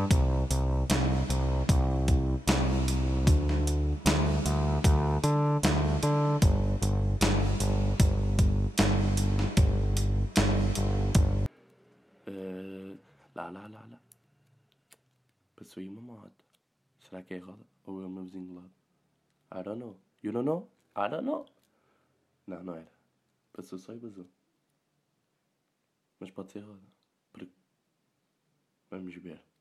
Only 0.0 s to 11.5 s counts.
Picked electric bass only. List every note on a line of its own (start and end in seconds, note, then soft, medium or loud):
0.11 0.43 C2 medium
0.50 0.83 C2 medium
0.90 1.22 C2 medium
1.29 1.62 C2 medium
1.69 2.34 C2 medium
2.47 3.28 C2 medium
3.28 3.92 D2 medium
4.06 4.38 D2 medium
4.45 4.78 D2 medium
4.84 5.17 D2 medium
5.24 5.56 D3 medium
5.63 5.96 D2 medium
6.03 6.35 D3 medium
6.42 6.75 G1 medium
6.82 7.14 G1 medium
7.21 7.53 G1 medium
7.60 7.93 G1 medium
8.00 8.65 G1 medium
8.80 9.45 G1 medium
9.58 10.23 G1 medium
10.38 10.70 G1 medium
10.77 11.09 G1 medium
11.15 11.46 G1 medium